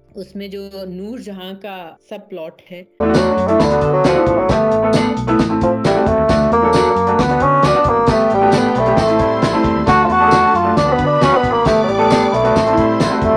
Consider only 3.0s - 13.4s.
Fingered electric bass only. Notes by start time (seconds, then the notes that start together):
Already playing: E2
3.37 F#2
3.60 D2
3.82 D3
4.04 D2
4.27 A1
4.38 G#1
4.49 G1
4.72 A1
5.16 B1
5.39 A1
5.61 A2
5.85 A1
6.06 E2
6.18 D#2
6.29 D2
6.51 E2
6.96 F#2
7.19 D2
7.41 D3
7.64 D2
7.85 A1
7.97 G#1
8.08 G1
8.31 A1
8.75 B1
8.98 A1
9.20 A2
9.43 A1
9.64 E2
9.76 D#2
9.87 D2
10.09 E2
10.54 F#2
10.77 D2
10.99 D3
11.21 D2
11.43 A1
11.54 G#1
11.66 G1
11.88 A1
12.33 B1
12.56 A1
12.77 A2
13.00 A1
13.21 E2
13.33 D#2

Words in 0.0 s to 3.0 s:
اس میں جو نور جہاں کا سب پلاٹ ہے،